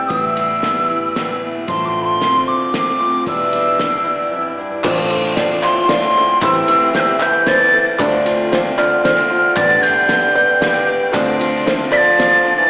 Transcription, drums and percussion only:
0.10 kick, ride
0.37 ride
0.63 snare, ride
1.16 snare, ride
1.68 kick, ride
2.22 snare, ride
2.74 snare, ride
3.27 kick, ride
3.53 ride
3.79 snare, ride
4.83 kick, clap, crash, shaker
5.10 ride
5.24 shaker
5.37 snare, ride
5.63 clap, shaker
5.89 snare, ride, shaker
6.03 clap, shaker
6.17 shaker
6.41 kick, clap, ride, shaker
6.68 ride
6.95 snare, ride
7.20 clap, shaker
7.47 snare, ride, shaker
7.60 clap, shaker
7.75 shaker
7.99 kick, clap, ride, shaker
8.26 ride
8.39 shaker
8.53 snare, ride
8.77 clap, shaker
9.04 snare, ride, shaker
9.17 clap, shaker
9.30 shaker
9.55 kick, clap, ride, shaker
9.69 clap, shaker
9.83 ride
9.95 shaker
10.08 snare, ride, shaker
10.21 clap, shaker
10.34 shaker
10.48 shaker
10.62 snare, ride
10.74 clap, shaker
11.13 kick, clap, ride, shaker
11.41 ride
11.53 shaker
11.67 snare, ride
11.92 clap, shaker
12.20 snare, ride, shaker
12.32 clap, shaker
12.45 shaker

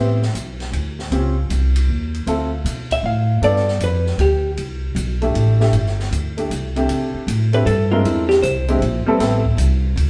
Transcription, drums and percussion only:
0.22 snare
0.35 hi-hat pedal, ride
0.60 snare, ride
0.73 ride
0.99 snare
1.12 ride
1.50 hi-hat pedal, ride
1.76 ride
2.15 ride
2.27 ride
2.66 hi-hat pedal, ride
2.91 kick, ride
3.43 ride
3.56 snare
3.68 snare
3.80 hi-hat pedal, ride
4.06 snare
4.19 ride
4.57 ride
4.96 hi-hat pedal, ride
5.22 ride
5.35 ride
5.60 snare
5.73 ride
5.86 snare
6.00 snare
6.12 hi-hat pedal, ride
6.38 ride
6.51 hi-hat pedal, ride
6.76 ride
6.89 ride
7.28 hi-hat pedal, ride
7.53 ride
7.67 ride
8.05 ride
8.30 snare
8.43 hi-hat pedal, ride
8.68 ride
8.82 ride
9.20 snare, ride
9.45 kick
9.58 hi-hat pedal, ride
9.97 ride

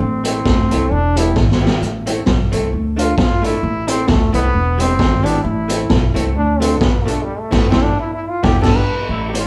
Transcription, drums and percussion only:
0.25 closed hi-hat
0.45 kick, snare
0.71 closed hi-hat
1.17 closed hi-hat
1.36 kick, snare
1.51 snare
1.67 snare
1.82 hi-hat pedal
2.07 closed hi-hat
2.26 kick, snare
2.52 closed hi-hat
2.99 closed hi-hat
3.18 kick, snare
3.44 closed hi-hat
3.88 closed hi-hat
4.08 kick, snare
4.34 closed hi-hat
4.80 closed hi-hat
4.99 kick, snare
5.26 closed hi-hat
5.69 closed hi-hat
5.90 kick, snare
6.16 closed hi-hat
6.62 closed hi-hat
6.81 kick, snare
7.08 closed hi-hat
7.52 kick, snare, crash
7.72 kick, snare
8.44 kick, snare
8.64 kick, snare, crash
9.35 closed hi-hat

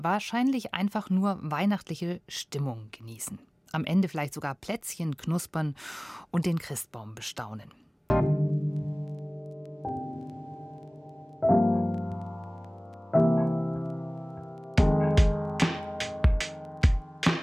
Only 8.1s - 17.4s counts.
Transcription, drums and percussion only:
14.78 kick, closed hi-hat
15.17 kick, closed hi-hat
15.60 snare, closed hi-hat
16.00 closed hi-hat
16.24 kick
16.40 closed hi-hat
16.83 kick, closed hi-hat
17.23 snare, closed hi-hat

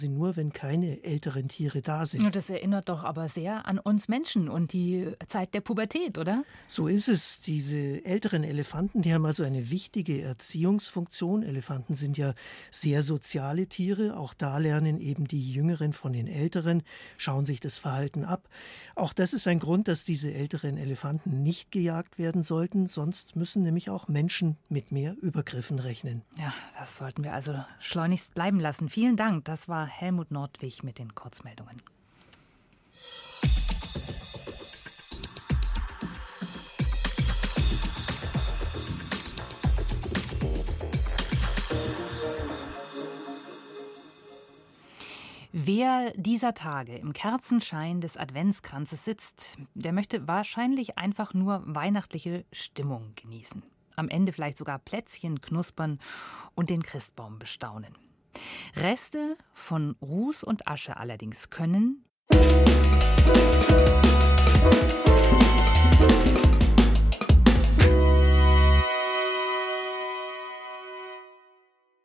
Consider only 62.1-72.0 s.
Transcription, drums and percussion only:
62.32 kick, closed hi-hat, ride
62.41 snare
62.49 closed hi-hat, ride, shaker
62.66 snare, closed hi-hat, ride
62.76 shaker
62.84 closed hi-hat, ride, shaker
62.93 cross-stick
63.01 closed hi-hat, ride
63.18 kick, closed hi-hat, ride, shaker
63.27 cross-stick
63.34 snare, closed hi-hat, ride
63.44 snare
63.52 snare, closed hi-hat, ride, shaker
63.61 cross-stick, snare
63.69 kick, closed hi-hat, ride
63.78 cross-stick
63.86 kick, closed hi-hat, ride, shaker
64.03 snare, closed hi-hat, ride
64.13 shaker
64.20 snare, closed hi-hat, ride, shaker
64.38 closed hi-hat, ride
64.47 cross-stick, snare
64.55 kick, closed hi-hat, ride, shaker
64.72 snare, closed hi-hat, ride
64.81 kick
64.89 closed hi-hat, ride, shaker
65.06 kick, closed hi-hat, ride
65.16 snare
65.24 closed hi-hat, ride, shaker
65.32 high conga
65.40 snare, closed hi-hat, ride
65.50 shaker
65.58 closed hi-hat, ride, high bongo, shaker
65.67 cross-stick
65.75 closed hi-hat, ride
65.84 high conga
65.92 kick, closed hi-hat, ride, shaker
66.01 cross-stick
66.09 snare, closed hi-hat, ride, high bongo
66.19 snare
66.26 snare, closed hi-hat, ride, high conga, shaker
66.36 cross-stick, snare, high bongo
66.44 kick, closed hi-hat
66.53 cross-stick
66.61 kick, snare, closed hi-hat, shaker
66.78 snare, closed hi-hat
66.87 shaker
66.95 closed hi-hat, shaker
67.12 closed hi-hat
67.21 cross-stick
67.29 kick, closed hi-hat, shaker
67.46 snare, closed hi-hat
67.55 kick
67.64 closed hi-hat, shaker
67.81 kick, clap, floor tom

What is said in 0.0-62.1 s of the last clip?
sie nur, wenn keine älteren Tiere da sind. Das erinnert doch aber sehr an uns Menschen und die Zeit der Pubertät, oder? So ist es. Diese älteren Elefanten, die haben also eine wichtige Erziehungsfunktion. Elefanten sind ja sehr soziale Tiere. Auch da lernen eben die Jüngeren von den Älteren, schauen sich das Verhalten ab. Auch das ist ein Grund, dass diese älteren Elefanten nicht gejagt werden sollten. Sonst müssen nämlich auch Menschen mit mehr Übergriffen rechnen. Ja, das sollten wir also schleunigst bleiben lassen. Vielen Dank. Das war Helmut Nordwig mit den Kurzmeldungen. Wer dieser Tage im Kerzenschein des Adventskranzes sitzt, der möchte wahrscheinlich einfach nur weihnachtliche Stimmung genießen. Am Ende vielleicht sogar Plätzchen knuspern und den Christbaum bestaunen. Reste von Ruß und Asche allerdings können,